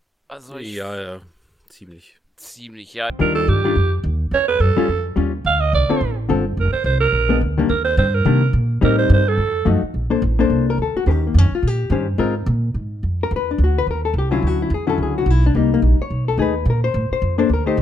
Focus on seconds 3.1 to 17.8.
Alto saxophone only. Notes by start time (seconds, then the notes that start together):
3.21 A#4
3.35 A4
3.49 G4
4.34 C#5
4.48 B4
4.61 A4
5.46 F5
5.60 D#5
5.75 D5
6.60 A#4
6.73 C5
6.86 C5
7.00 A#4
7.70 A#4
7.84 C5
7.99 C5
8.14 A#4
8.85 A#4
8.98 C5
9.14 C5
9.28 A4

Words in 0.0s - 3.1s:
Also ich ja, ja, ziemlich. Ziemlich, ja.